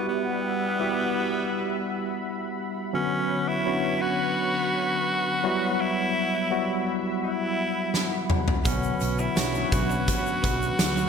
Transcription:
Already playing: tine electric piano G3 B3 E4 F#4 G4, analog synth pad G3 E5 F#5 B5
0.08 tenor saxophone B3
0.80 tine electric piano G3 B3 E4 F#4 G4
2.93 tine electric piano D3 F#3 B3 C#4 F#4, tenor saxophone C#4, analog synth pad B4 C#5 F#5
3.48 tenor saxophone E4
3.65 tine electric piano F#3 B3 C#4 D4 F#4
4.01 tenor saxophone F#4
5.43 tine electric piano F#3 G3 B3 E4 F#4, analog synth pad E5
5.81 tenor saxophone E4
6.51 tine electric piano F#3 G3 B3 E4 F#4
7.24 tenor saxophone E4
7.94 snare
8.30 mid tom
8.48 floor tom
8.64 fingered electric bass B1, tine electric piano D3 F#3 B3 C#4 F#4, clean electric guitar B3, tenor saxophone C#4, analog synth pad B4 C#5, kick, closed hi-hat, shaker
8.83 shaker
9.00 fingered electric bass B1, muted clean electric guitar stroke, closed hi-hat, shaker
9.18 clean electric guitar C#4, tenor saxophone E4, shaker
9.36 fingered electric bass B1, tine electric piano F#3 B3 C#4 D4 F#4, clean electric guitar D4, snare, closed hi-hat, tambourine, shaker
9.54 muted clean electric guitar stroke, shaker
9.72 fingered electric bass B1, tenor saxophone F#4, kick, closed hi-hat, shaker
9.90 clean electric guitar D4, shaker
10.08 kick, closed hi-hat, shaker
10.26 shaker
10.43 fingered electric bass B1, clean electric guitar B3, kick, closed hi-hat
10.62 shaker
10.79 fingered electric bass D2, snare, closed hi-hat, tambourine, shaker
10.96 clean electric guitar F#3, shaker

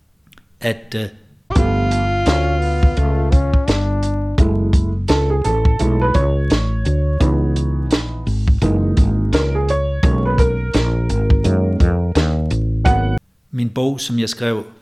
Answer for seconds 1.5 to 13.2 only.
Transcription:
1.52 upright piano F3 A3, tenor saxophone G4, closed hi-hat
1.56 fretless electric bass G1, upright piano B3 G4, tenor saxophone F4, kick
1.91 closed hi-hat
2.26 fretless electric bass D2, trombone C#4, snare, closed hi-hat
2.60 trombone B3, open hi-hat
2.83 kick
2.97 fretless electric bass C#2, trombone A3, closed hi-hat
3.31 trombone C#4, kick, closed hi-hat
3.54 muted fretless electric bass stroke, kick
3.67 fretless electric bass G1, trombone D4, snare, closed hi-hat
4.03 closed hi-hat
4.38 fretless electric bass F#1, upright piano G#3 A3 E4, kick, closed hi-hat
4.73 kick, closed hi-hat
5.08 fretless electric bass C#2, upright piano A4, snare, closed hi-hat
5.30 upright piano G#4
5.44 fretless electric bass A1, upright piano A4, closed hi-hat
5.65 kick
5.79 fretless electric bass B1, upright piano G#3 A3 E4, closed hi-hat
6.01 upright piano B4
6.14 fretless electric bass C#2, upright piano C#5, kick, closed hi-hat
6.50 fretless electric bass A1, snare, closed hi-hat
6.85 fretless electric bass D2, closed hi-hat
7.20 fretless electric bass C#2, upright piano E3 B3 D#4, kick, closed hi-hat
7.56 closed hi-hat
7.91 fretless electric bass A#1, snare, closed hi-hat
8.27 fretless electric bass G#1, open hi-hat
8.48 kick
8.62 fretless electric bass F#1, upright piano E3 G#3 A#3 D#4, closed hi-hat
8.97 fretless electric bass G#1, kick, closed hi-hat
9.33 fretless electric bass C#2, upright piano A#4, snare, closed hi-hat
9.55 upright piano G#4
9.69 upright piano C#5, closed hi-hat
10.03 fretless electric bass B1, upright piano D#3 G#3 A#3 C#4, kick, closed hi-hat
10.25 upright piano B4
10.38 upright piano A#4, kick, closed hi-hat
10.74 fretless electric bass A#1, snare, closed hi-hat
11.09 fretless electric bass G#1, closed hi-hat
11.30 kick
11.44 fretless electric bass F#2, upright piano D#3 G#3 A#3 C#4, closed hi-hat
11.80 fretless electric bass F2, kick, closed hi-hat
12.15 fretless electric bass D#2, snare, closed hi-hat
12.50 fretless electric bass A1, closed hi-hat
12.84 fretless electric bass G#1, upright piano F#3 A#3 B3 F#5, kick, closed hi-hat

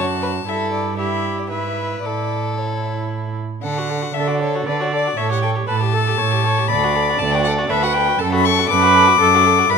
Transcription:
Already playing: cello F#2, viola F#4, violin A5
0.22 violin B4
0.46 cello G2, viola E4, violin A4 E5
0.72 violin D5
0.98 viola E4, violin G4 E5
1.38 violin D5
1.50 cello G#2, viola E4, violin B4 E5
2.03 cello A2, viola E4, violin A4 D5
2.57 viola E4, violin C#5
3.63 cello D3, violin A4 F#5
3.78 violin F#4
3.90 violin A4
4.02 violin F#4
4.14 cello D3, violin A4 E5, viola A4
4.27 violin F#4 D5
4.41 violin A4 C#5
4.55 violin F#4
4.66 cello D3, violin A4 B4, viola D5
4.81 violin F#4 C#5
4.93 violin A4 D5
5.07 violin F#4
5.17 cello A2, violin A4 E5, viola C#5
5.30 violin G4 F#5
5.42 violin A4 G5
5.56 violin G4
5.67 cello A2, violin A4 A5, viola B4
5.81 violin G4
5.92 viola A4, violin A4
6.07 violin G4
6.18 cello A2, violin A4, viola C#5
6.31 violin G4
6.44 violin A4, viola C#5
6.58 violin G4
6.68 cello D2, violin A4 B5, viola D5
6.84 violin F#4
6.95 violin A4
7.10 violin F#4
7.19 cello D2, violin A4 A5
7.32 violin F#4 G5
7.44 violin A4 F#5
7.58 violin F#4
7.70 cello D2, violin A4 E5, viola B4
7.83 violin F#4 F#5
7.94 violin A4 G5
8.08 violin F#4
8.19 cello F#2, viola A4, violin A4 A5
8.32 violin F#4 B5
8.46 violin A4 C#6
8.58 violin F#4
8.70 cello F#2, violin A4 D6, viola B4
8.83 violin F#4
8.95 violin A4
9.07 violin F#4
9.20 cello F#2, violin A4, viola A4
9.34 violin F#4
9.45 violin A4
9.59 violin F#4
9.70 cello G2, violin E4 B5, viola B4

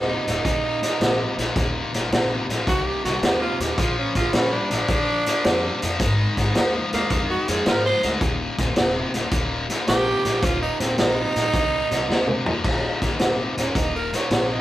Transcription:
Already playing: upright bass D#1, overdriven electric guitar D#2 C3
0.09 tenor saxophone D#4
0.27 upright bass D#1, overdriven electric guitar D#2 A#2, snare, closed hi-hat
0.45 upright bass D#1, overdriven electric guitar D#2 A#2, kick, closed hi-hat
0.83 overdriven electric guitar D#2 A#2, snare, closed hi-hat
1.00 upright bass A#1, overdriven electric guitar D#2 C3, snare, closed hi-hat
1.37 upright bass A#1, overdriven electric guitar D#2 A#2, snare, closed hi-hat
1.56 upright bass D#1, overdriven electric guitar D#2 A#2, kick, closed hi-hat
1.93 upright bass D#1, overdriven electric guitar D#2 A#2, snare, closed hi-hat
2.10 upright bass A#1, overdriven electric guitar D#2 C3, snare, closed hi-hat
2.49 upright bass A#1, overdriven electric guitar D#2 A#2, snare, closed hi-hat
2.67 upright bass C2, overdriven electric guitar D#2 A#2, tenor saxophone F#4, kick, closed hi-hat
2.87 tenor saxophone G4
3.04 upright bass C2, overdriven electric guitar D#2 A#2, tenor saxophone F#4, snare, closed hi-hat
3.22 upright bass D#2, overdriven electric guitar D#2 C3, tenor saxophone G4, snare, closed hi-hat
3.42 tenor saxophone F4
3.60 upright bass D#2, overdriven electric guitar D#2 A#2, tenor saxophone G4, snare, closed hi-hat
3.78 upright bass A#1, overdriven electric guitar A#2 F3, tenor saxophone F4, kick, closed hi-hat
3.99 tenor saxophone C#4
4.15 upright bass A#1, overdriven electric guitar A#2 F3, tenor saxophone F4, kick, snare, closed hi-hat
4.32 upright bass A#1, overdriven electric guitar A#2 G3, tenor saxophone C#4, snare, closed hi-hat
4.52 tenor saxophone D4
4.71 upright bass A#1, overdriven electric guitar A#2 F3, snare, closed hi-hat
4.88 upright bass A#1, overdriven electric guitar A#2 F3, kick, closed hi-hat
5.26 overdriven electric guitar A#2 F3, snare, closed hi-hat
5.44 upright bass F2, overdriven electric guitar A#2 G3, snare, closed hi-hat
5.82 upright bass F2, overdriven electric guitar A#2 F3, snare, closed hi-hat
6.00 upright bass G#1, overdriven electric guitar G#2 D#3, kick, closed hi-hat
6.37 upright bass G#1, overdriven electric guitar G#2 D#3, kick, snare, closed hi-hat
6.55 upright bass D#2, overdriven electric guitar G#2 F3, snare, closed hi-hat
6.93 upright bass D#2, overdriven electric guitar G#2 D#3, tenor saxophone A#3, snare, closed hi-hat
7.10 upright bass F2, overdriven electric guitar G#2 D#3, kick, closed hi-hat
7.30 tenor saxophone F#4
7.48 upright bass F2, overdriven electric guitar G#2 D#3, tenor saxophone G#4, snare, closed hi-hat
7.66 overdriven electric guitar G#2 F3, upright bass G#2, tenor saxophone A#4, snare, closed hi-hat
7.86 tenor saxophone C5
8.03 upright bass D2, overdriven electric guitar G#2 D#3, snare, closed hi-hat
8.21 upright bass D#1, overdriven electric guitar D#2 A#2, kick, closed hi-hat
8.58 upright bass D#1, overdriven electric guitar D#2 A#2, kick, snare, closed hi-hat
8.76 upright bass D#1, overdriven electric guitar D#2 C3, snare, closed hi-hat
9.14 upright bass D#1, overdriven electric guitar D#2 A#2, snare, closed hi-hat
9.31 upright bass D#1, overdriven electric guitar D#2 A#2, kick, closed hi-hat
9.70 overdriven electric guitar D#2 A#2, snare, closed hi-hat
9.87 upright bass A#1, overdriven electric guitar D#2 C3, tenor saxophone G4, snare, closed hi-hat
10.25 upright bass A#1, overdriven electric guitar D#2 A#2, snare, closed hi-hat
10.43 upright bass D#1, overdriven electric guitar D#2 A#2, tenor saxophone F4, kick, closed hi-hat
10.62 tenor saxophone D#4
10.80 upright bass D#1, overdriven electric guitar D#2 A#2, tenor saxophone C4, snare, closed hi-hat
10.98 upright bass A#1, overdriven electric guitar D#2 C3, tenor saxophone D#4, snare, closed hi-hat
11.36 upright bass A#1, overdriven electric guitar D#2 A#2, snare, closed hi-hat
11.53 upright bass C2, overdriven electric guitar D#2 A#2, kick, closed hi-hat
11.91 upright bass C2, overdriven electric guitar D#2 A#2, snare, closed hi-hat
12.09 upright bass D#2, overdriven electric guitar D#2 C3, snare
12.27 mid tom
12.46 overdriven electric guitar D#2 A#2, upright bass D#2, floor tom
12.64 upright bass D#1, overdriven electric guitar D#2 A#2, kick, crash
13.02 upright bass D#1, overdriven electric guitar D#2 A#2, kick, snare, closed hi-hat
13.19 upright bass D#1, overdriven electric guitar D#2 C3, snare, closed hi-hat
13.57 upright bass D#1, overdriven electric guitar D#2 A#2, tenor saxophone C#4, snare, closed hi-hat
13.75 upright bass D#1, overdriven electric guitar D#2 A#2, tenor saxophone D#4, kick, closed hi-hat
13.96 tenor saxophone A#4
14.13 overdriven electric guitar D#2 A#2, tenor saxophone C#5, snare, closed hi-hat
14.30 upright bass A#1, overdriven electric guitar D#2 C3, snare, closed hi-hat
14.52 tenor saxophone D#5

